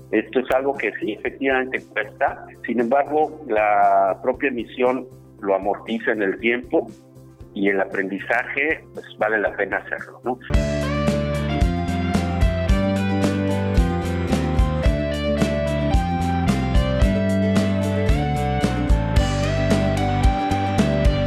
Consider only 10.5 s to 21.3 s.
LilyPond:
<<
  \new Staff \with { instrumentName = "Electric slide guitar" } { \time 4/4 \key d \dorian \tempo 4 = 111 e''8 d''4~ d''16 f''4.~ f''16 e''8 | d''8 b'2. r8 | e''8 d''8 e''4 g''4 f''8 d''8 | e''2 fis''4. r8 |
\key g \major d''8 e''4 fis''8 g''8 g''8 e''8 d''8 | }
  \new Staff \with { instrumentName = "Tonewheel organ" } { \time 4/4 \key d \dorian r1 | r1 | r1 | r1 |
\key g \major <g' d'' b''>1 | }
  \new Staff \with { instrumentName = "Steel-string acoustic guitar" } { \time 4/4 \key d \dorian <d e a d' fis' d''>16 <a d' fis' d''>8 <a d' fis' d''>16 <d e a d' fis' d''>8 <a d' fis' d''>16 <a d' fis' d''>16 <f c' f' g'>16 <c' f' g'>16 <f c' f' g'>8 <f c' f' g'>16 <c' f' g'>16 <f c' f' g'>8 | <g, d a b d' g'>16 <a b d' g'>8 <a b d' g'>16 <g, d a b d' g'>8 <a b d' g'>8 <f c' f' g'>16 <c' f' g'>16 <f c' f' g'>8 <f c' f' g'>16 <c' f' g'>16 <f c' f' g'>8 | <d e a d' fis' d''>16 <a d' fis' d''>8 <a d' fis' d''>16 <d e a d' fis' d''>8 <a d' fis' d''>16 <a d' fis' d''>16 <f c' f' g'>16 <c' f' g'>16 <f c' f' g'>8 <f c' f' g'>16 <c' f' g'>16 <f c' f' g'>8 | <g, d g b d' a'>16 <g b d' a'>8 <g b d' a'>16 <g, d g b d' a'>8 <g b d' a'>16 <g b d' a'>16 <d fis c' d' a'>16 <c' d' a'>16 <fis c' d' a'>8 <d fis c' d' a'>16 <c' d' a'>16 <fis c' d' a'>8 |
\key g \major <g, d g b d' g'>8 <g b d' g'>16 <g b d' g'>16 <g, d g b d' g'>16 <g b d' g'>16 <g b d' g'>8. <g b d' g'>16 <g b d' g'>16 <g b d' g'>16 <g, d g b d' g'>8 <g b d' g'>8 | }
  \new Staff \with { instrumentName = "Overdriven electric guitar" } { \time 4/4 \key d \dorian d4 d'8 e'8 f8 g8 c'8 c''8 | g4 d'8 a'8 f8 g8 c'8 c''8 | d4 d'8 e'8 f8 g8 c'8 c''8 | g4 d'8 a'8 d8 d8 c'8 a'8 |
\key g \major <g, d g b d' g'>8 <g b d' g'>8 <g, d g b d' g'>16 <g b d' g'>8 <g b d' g'>8 <g b d' g'>16 <g b d' g'>16 <g b d' g'>16 <g, d g b d' g'>8 <g b d' g'>16 <g b d' g'>16 | }
  \new Staff \with { instrumentName = "Fingered electric bass" } { \clef bass \time 4/4 \key d \dorian d,2 f,8 f,8 f,4 | g,2 f,8 f,8 ees,4 | d,2 f,8 f,8 c,4 | g,2 d,8 c,8 b,,8 a,,8 |
\key g \major g,,2 r8 g,8 d,8 g,,8 | }
  \new DrumStaff \with { instrumentName = "Drums" } \drummode { \time 4/4 <cymc bd>8 hh8 <hh sn>8 hh8 <hh bd>8 hh8 <hh sn>8 <hh bd>8 | <hh bd>8 hh8 <hh sn>8 hh8 <hh bd>8 hh8 <hh sn>8 <hh bd>8 | <hh bd>8 hh8 <hh sn>8 hh8 <hh bd>8 hh8 <hh sn>8 <hh bd>8 | <hh bd>8 hh8 <hh sn>8 hh8 <hh bd>8 hh8 <hh sn>8 <hh bd>8 |
<cymc bd>8 cymr8 <cymr sn>8 cymr8 <bd cymr>8 cymr8 <cymr sn>8 <bd cymr>8 | }
>>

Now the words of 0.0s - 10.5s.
Esto es algo que sí, efectivamente cuesta. Sin embargo, la propia emisión lo amortiza en el tiempo y el aprendizaje pues vale la pena hacerlo, ¿no?